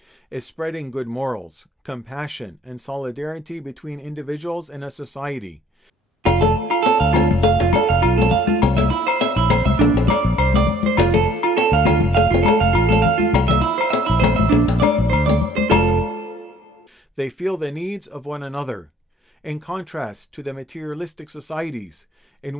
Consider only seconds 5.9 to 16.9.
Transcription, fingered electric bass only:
6.27 F1
7.00 D2
7.31 F1
7.61 F1
7.90 F1
8.04 B1
8.63 C2
9.36 A#1
9.66 C2
9.79 A#1
9.94 A#1
10.25 A#1
10.38 C2
10.98 F1
11.72 D2
12.01 F1
12.31 F1
12.61 F1
12.75 A1
13.33 C2
14.09 A#1
14.39 A1
14.52 A#1
14.68 A#1
14.98 A#1
15.12 D2
15.71 F1

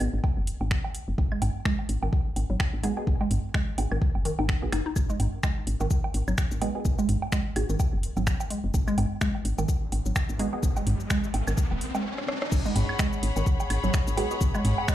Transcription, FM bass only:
0.00 G#1
0.14 G#1
0.37 F#1
0.61 G#1
1.08 F#1
1.18 G#1
1.42 G#1
1.89 G#1
2.03 G#1
2.36 G#1
2.50 G#1
2.73 G#1
3.07 G#1
3.31 G#1
3.78 G#1
3.91 G#1
4.15 F#1
4.39 G#1
4.62 B1
4.73 F#1
4.96 G#1
5.20 G#1
5.67 G#1
5.81 G#1
6.14 G#1
6.28 G#1
6.51 G#1
6.85 G#1
7.09 G#1
7.56 G#1
7.70 G#1
7.93 F#1
8.17 G#1
8.64 F#1
8.74 G#1
8.98 G#1
9.45 G#1
9.58 G#1
9.92 G#1
10.06 G#1
10.29 G#1
10.63 G#1
10.87 G#1
11.34 G#1
11.47 G#1
11.71 D#1
12.52 G#1
12.76 G#1
13.23 G#1
13.36 G#1
13.70 G#1
13.84 G#1
14.07 G#1
14.41 G#1
14.65 G#1

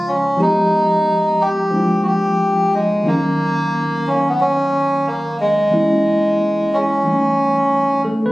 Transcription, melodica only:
0.08 C#4
0.41 D#4
1.41 G4
2.03 F#4
2.07 G4
2.74 G#3
3.07 A#3
4.07 C#4
4.29 B3
4.41 C#4
5.07 A#3
5.40 G#3
6.74 C#4

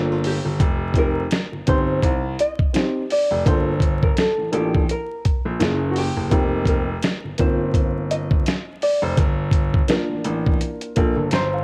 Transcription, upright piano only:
Already playing: A#3 D4 F4 A4
0.95 C4 D#4 G4 A#4
1.66 C4 D#4 G4 B4
1.75 C5
2.73 C4 D#4 G4 C5
3.45 A#3 D4 F4 A4
4.51 A#3 D4 F4 A4
5.59 A#3 C#4 E4 G#4
6.30 A#3 C4 D#4 G4
7.38 A#3 C4 D#4 F4
9.88 A#3 D4 F4 A#4
10.95 A#3 D4 F4 A4
11.32 A#5
11.54 F5

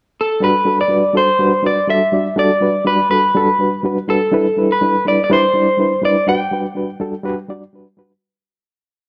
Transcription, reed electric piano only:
0.40 G3 D4 F#4 B4
0.65 G3 D4 F#4 A4
0.89 G3 D4 F#4 B4
1.13 G3 D4 F#4 A4
1.39 G3 D4 F#4 B4
1.63 G3 D4 F#4 B4
1.87 G3 D4 F#4 A4
2.12 G3 D4 F#4 D5
2.36 G3 D4 F#4 A4
2.61 G3 D4 F#4 B4
2.85 G3 D4 F#4 D5
3.10 G3 D4 F#4 A4
3.35 G3 D4 F#4 A4
3.59 G3 D4 F#4 B4
3.83 G3 D4 F#4 B4
4.08 G3 D4 F#4 B4
4.32 G3 D4 E4 B4
4.57 G3 D4 E4 B4
4.81 G3 D4 E4 B4
5.05 G3 D4 E4 B4
5.30 G3 D4 E4 B4
5.54 G3 D4 E4 D5
5.77 G3 D4 E4 B4
6.02 G3 D4 E4 B4
6.27 G3 D4 F#4 B4
6.51 G3 D4 F#4 B4
6.75 G3 D4 F#4 B4
7.00 G3 D4 F#4 A4
7.23 G3 D4 F#4 B4
7.49 G3 D4 F#4 D5
7.73 G3 D4 F#4 B4
7.97 G3 D4 F#4 B4

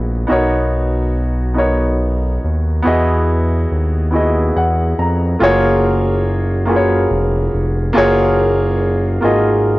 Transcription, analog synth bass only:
Already playing: A#1
0.31 B1
2.44 D#2
2.86 E2
3.72 D#2
4.56 E2
4.99 F2
5.42 F#1
7.11 F1
7.54 F1
7.96 F#1
9.24 G#1

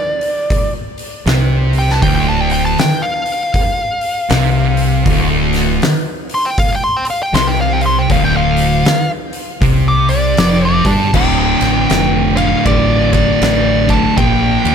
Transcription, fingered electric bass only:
1.26 C2
2.02 D1
4.30 C2
5.06 D1
7.33 C2
8.10 D1
9.61 C2
10.38 F1
10.85 G1
11.14 D1
11.61 A1
11.90 F1
12.66 A1
13.41 A1
14.18 A#1
14.65 D#2

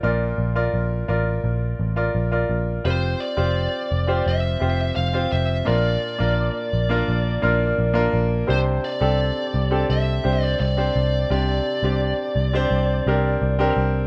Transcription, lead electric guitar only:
2.85 C5
3.20 D5
4.28 E5
4.96 F5
5.32 E5
5.68 D5
8.50 C5
8.85 D5
9.90 E5
10.44 D5
10.60 D5
11.31 D5

